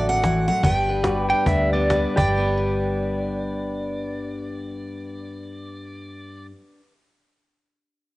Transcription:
Already playing: fingered electric bass A1, steel-string acoustic guitar A2 D3 F#3 F#4 A4, pedal steel guitar F#4 A4 D5
0.09 steel-string acoustic guitar C4 F#5
0.23 steel-string acoustic guitar E3, cajon slap
0.48 steel-string acoustic guitar F#3 F#5
0.63 fingered electric bass G1, steel-string acoustic guitar G2 G3 B3 D4 B4 G5, cajon bass
0.89 steel-string acoustic guitar B4
1.04 steel-string acoustic guitar G3, pedal steel guitar F#4 B4 D5, cajon slap
1.24 pedal steel guitar G4
1.30 steel-string acoustic guitar D4, pedal steel guitar G5, cajon slap
1.46 fingered electric bass D2, steel-string acoustic guitar D3, pedal steel guitar E5, cajon bass
1.73 steel-string acoustic guitar B3, pedal steel guitar D5, cajon slap
1.90 steel-string acoustic guitar G3 B4, cajon slap
2.16 fingered electric bass G1, steel-string acoustic guitar G2 G5, pedal steel guitar G4 B4 D5, cajon bass
2.28 steel-string acoustic guitar G3
2.37 steel-string acoustic guitar B3
2.47 steel-string acoustic guitar D4
2.57 steel-string acoustic guitar B4

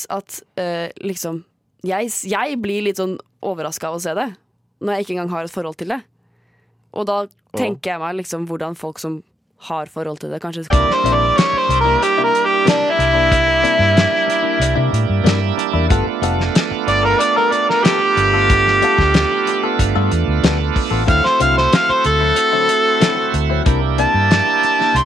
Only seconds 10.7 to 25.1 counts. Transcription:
10.71 fingered electric bass C2, clean electric guitar C3 A#3 D4 E4, tonewheel organ G3 A#3 D4 E4, harmonica D5, kick, closed hi-hat
10.88 muted clean electric guitar stroke, snare
10.94 harmonica C5
11.04 fingered electric bass A#1, clean electric guitar C3 A#3 D4 E4, closed hi-hat
11.14 harmonica D5
11.37 harmonica C#5, muted clean electric guitar stroke, snare, closed hi-hat
11.53 muted fingered electric bass stroke, muted clean electric guitar stroke
11.59 harmonica C5
11.69 fingered electric bass C2, muted clean electric guitar stroke, closed hi-hat
11.81 harmonica A#4
11.85 clean electric guitar A#3 D4 E4
12.01 harmonica G4, muted clean electric guitar stroke, closed hi-hat
12.18 clean electric guitar C3 A#3 D4 E4
12.24 harmonica A#4
12.35 closed hi-hat
12.45 harmonica G4
12.65 clean electric guitar C3 A#3 D4 E4, harmonica D4, snare, closed hi-hat
12.82 muted clean electric guitar stroke
12.91 harmonica E4
12.98 fingered electric bass C2, muted clean electric guitar stroke, closed hi-hat
13.13 clean electric guitar A#3 D4 E4
13.32 kick, closed hi-hat
13.47 muted clean electric guitar stroke
13.63 clean electric guitar C3 A#3 D4 E4, closed hi-hat
13.79 fingered electric bass G2
13.94 muted clean electric guitar stroke, snare, closed hi-hat
14.11 muted clean electric guitar stroke
14.28 muted clean electric guitar stroke, closed hi-hat
14.42 clean electric guitar A#3 D4 E4
14.59 fingered electric bass C2, muted clean electric guitar stroke, closed hi-hat
14.76 fingered electric bass C3, clean electric guitar C3 A#3 D4 E4
14.92 fingered electric bass A2, muted clean electric guitar stroke, closed hi-hat
15.09 fingered electric bass G2
15.24 fingered electric bass G2, clean electric guitar C3 A#3 D4 E4, tonewheel organ E5, snare, closed hi-hat
15.40 muted clean electric guitar stroke
15.57 tonewheel organ A5, muted clean electric guitar stroke, closed hi-hat
15.73 fingered electric bass E2, clean electric guitar A#3 D4 E4
15.88 fingered electric bass G1, clean electric guitar G3 B3 F4 A4, tonewheel organ A3 B3 D4 F4, kick, closed hi-hat
16.07 muted clean electric guitar stroke
16.22 fingered electric bass F1, clean electric guitar G3 B3 F4 A4, closed hi-hat
16.40 snare
16.55 muted clean electric guitar stroke, snare, closed hi-hat
16.71 muted fingered electric bass stroke, muted clean electric guitar stroke
16.87 fingered electric bass G1, harmonica D5, muted clean electric guitar stroke, closed hi-hat
17.03 clean electric guitar B3 F4 A4, harmonica A#4
17.20 harmonica D5, muted clean electric guitar stroke, closed hi-hat
17.36 clean electric guitar G3 B3 F4 A4, harmonica A#4
17.52 harmonica D5, muted clean electric guitar stroke, closed hi-hat
17.70 harmonica A#4, snare
17.84 clean electric guitar G3 B3 F4 A4, harmonica G4, snare, closed hi-hat
18.01 muted clean electric guitar stroke
18.17 fingered electric bass G1, muted clean electric guitar stroke, closed hi-hat
18.34 clean electric guitar B3 F4 A4
18.50 kick, closed hi-hat
18.66 muted clean electric guitar stroke, snare
18.82 clean electric guitar G3 B3 F4 A4, closed hi-hat
18.98 fingered electric bass D2, kick, snare
19.14 muted clean electric guitar stroke, snare, closed hi-hat
19.32 muted clean electric guitar stroke
19.47 muted clean electric guitar stroke, closed hi-hat
19.64 clean electric guitar B3 F4 A4
19.79 fingered electric bass G1, muted clean electric guitar stroke, kick, closed hi-hat
19.95 fingered electric bass G2, clean electric guitar G3 B3 F4 A4
20.11 fingered electric bass E2, muted clean electric guitar stroke, closed hi-hat
20.28 fingered electric bass D2
20.43 fingered electric bass D2, clean electric guitar G3 B3 F4 A4, snare, closed hi-hat
20.59 muted clean electric guitar stroke
20.76 muted clean electric guitar stroke, kick, open hi-hat
20.91 fingered electric bass A1, clean electric guitar B3 F4 A4
21.06 fingered electric bass D2, clean electric guitar D3 F#3 C4 E4, tonewheel organ A3 C4 E4 F#4, harmonica F5, kick, closed hi-hat
21.23 harmonica C5, muted clean electric guitar stroke, muted fingered electric bass stroke, snare
21.39 fingered electric bass C2, clean electric guitar D3 F#3 C4 E4, harmonica F5, closed hi-hat
21.57 harmonica C5, snare
21.72 harmonica F5, muted clean electric guitar stroke, snare, closed hi-hat
21.89 harmonica C5, muted clean electric guitar stroke, muted fingered electric bass stroke
22.04 fingered electric bass D2, harmonica A4, muted clean electric guitar stroke, closed hi-hat
22.21 clean electric guitar F#3 C4 E4
22.36 muted clean electric guitar stroke, closed hi-hat
22.53 clean electric guitar D3 F#3 C4 E4
22.69 muted clean electric guitar stroke, closed hi-hat
23.00 clean electric guitar D3 F#3 C4 E4, snare, closed hi-hat
23.17 muted clean electric guitar stroke
23.33 fingered electric bass D2, muted clean electric guitar stroke, closed hi-hat
23.50 clean electric guitar F#3 C4 E4
23.65 fingered electric bass C2, clean electric guitar C3 A#3 D4 E4, tonewheel organ A#3 D4 E4 G4, kick, closed hi-hat
23.82 muted clean electric guitar stroke
23.98 clean electric guitar C3 A#3 D4 E4, harmonica A5, closed hi-hat
24.14 fingered electric bass G2
24.31 muted clean electric guitar stroke, snare, closed hi-hat
24.47 muted clean electric guitar stroke
24.63 muted clean electric guitar stroke, closed hi-hat
24.79 clean electric guitar A#3 D4 E4, snare
24.95 fingered electric bass C2, harmonica C6, muted clean electric guitar stroke, closed hi-hat

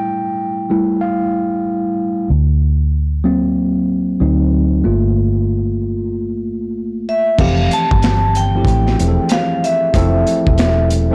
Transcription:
Already playing: tine electric piano G3 A3 E4 G5
0.70 tine electric piano G3 A3 E4
1.01 tine electric piano F5
2.30 fingered electric bass D2
3.24 tine electric piano F#3 A#3 C4
4.20 fingered electric bass D2, tine electric piano F#3 C4 D#4
4.84 fingered electric bass G1, tine electric piano A3 A#3 F4
7.09 vibraphone E5
7.38 fingered electric bass F1, tine electric piano E3 F3 A3 C4 G4, vibraphone F5, kick, crash
7.71 vibraphone A5, closed hi-hat
7.91 fingered electric bass G1, kick
8.02 finger snap, snare, closed hi-hat
8.35 vibraphone G5, closed hi-hat
8.54 tine electric piano F3 A3 C4 E4 G4
8.65 fingered electric bass A1, kick, closed hi-hat
8.87 snare
8.99 fingered electric bass E1, tine electric piano E3 F3 A3 C4 G#4, closed hi-hat
9.08 tine electric piano A4
9.29 vibraphone F5, finger snap, snare, closed hi-hat
9.64 vibraphone E5, closed hi-hat
9.94 fingered electric bass F1, tine electric piano F3 A3 C4 E4 A4, kick, closed hi-hat
10.27 closed hi-hat
10.47 fingered electric bass E1, kick
10.58 finger snap, snare, closed hi-hat
10.90 closed hi-hat
11.10 tine electric piano F3 A3 C4

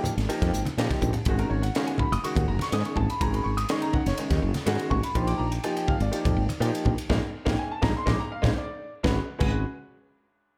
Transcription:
0.04 hi-hat pedal, high conga, low conga
0.17 fretless electric bass G#1, snare, ride
0.29 grand piano F3 A#3 D#4 G4, ride
0.42 fretless electric bass F2, kick, snare, ride
0.53 fretless electric bass G#1, hi-hat pedal
0.65 ride, high conga
0.78 fretless electric bass A#2, grand piano F3 A#3 D#4 G4, snare, ride
0.89 kick, snare, ride, high conga
1.01 fretless electric bass A#1, kick, hi-hat pedal, low conga
1.13 ride, low conga
1.25 fretless electric bass G#1, grand piano D#3 G#3 C#4 F#4, kick, ride
1.39 grand piano A#4, ride
1.50 fretless electric bass G#1, grand piano C#5
1.62 grand piano F#5, ride
1.75 grand piano D#3 G#3 C#4 F#4 F5, snare, ride
1.87 grand piano G#5, ride
1.98 grand piano B5, kick, high conga, low conga
2.12 fretless electric bass F#1, grand piano D#6, ride
2.23 grand piano D#3 G#3 C#4 F#4 C#6, muted fretless electric bass stroke, ride
2.35 fretless electric bass D#2, grand piano F#5, kick, ride, low conga
2.48 fretless electric bass F#1, grand piano A#5
2.59 grand piano C#6, snare, ride, high conga
2.72 fretless electric bass G#2, grand piano D#3 G#3 C#4 G#4 D#6, snare, ride
2.85 grand piano C#6, ride
2.96 fretless electric bass G#1, grand piano A5, kick, low conga
3.10 grand piano B5, ride
3.21 fretless electric bass G#1, grand piano D#3 G#3 C#4 G#4 A#5, kick, ride
3.34 grand piano B5, ride
3.44 fretless electric bass G#1, grand piano C#6
3.57 grand piano D#6, ride
3.69 grand piano D#3 G#3 C#4 D#4 C#6, snare, ride
3.82 grand piano A#5, ride
3.93 grand piano F#5, kick, high conga, low conga
4.06 fretless electric bass F#1, grand piano C#5, snare, ride
4.18 grand piano D#3 G#3 C#4 D#4, ride
4.30 fretless electric bass D#2, kick, snare, ride, low conga
4.42 fretless electric bass F#1
4.54 snare, ride, high conga
4.66 fretless electric bass G#2, grand piano D#3 G#3 C#4 F#4, snare, ride
4.79 ride
4.90 fretless electric bass G#1, grand piano C#6, kick, low conga
5.03 grand piano B5, ride
5.15 fretless electric bass A#1, grand piano F3 A#3 D#4 G4 C6, kick, ride
5.27 grand piano D6, ride
5.38 fretless electric bass A#1, grand piano A#5
5.51 grand piano G5, ride
5.64 grand piano F3 A#3 D#4 G4 G#5, ride
5.76 grand piano G5, ride
5.88 grand piano F5, kick, high conga, low conga
6.00 fretless electric bass G#1, grand piano D5, ride
6.11 grand piano F3 A#3 D#4 G4, muted fretless electric bass stroke, ride
6.25 fretless electric bass F2, kick, ride, low conga
6.37 fretless electric bass G#1
6.49 ride, high conga
6.60 fretless electric bass A#2, grand piano F3 A#3 D#4 G4, ride
6.75 ride
6.85 fretless electric bass A#1, kick, low conga
6.98 ride
7.10 fretless electric bass A#1, grand piano G#3 A#3 D#4, kick, snare, low conga
7.45 fretless electric bass A#1, grand piano G#3 A#3 D#4 G5, kick, snare, low conga
7.59 grand piano G#5
7.71 grand piano A5
7.82 fretless electric bass A#1, grand piano G#3 A#3 D#4 A#5, kick, snare, low conga
7.97 grand piano C6
8.06 fretless electric bass A#1, grand piano G#3 A#3 D#4 D6, kick, snare, low conga
8.20 grand piano A#5
8.32 grand piano F5
8.42 fretless electric bass A#1, grand piano G#3 A#3 D#4 C5, kick, snare, low conga
8.58 grand piano D5
9.03 fretless electric bass G#1, grand piano G#3 C#4 F#4 B4, kick, snare, high conga
9.38 fretless electric bass G#1, grand piano G#3 C#4 F#4 B4, kick, crash, high conga

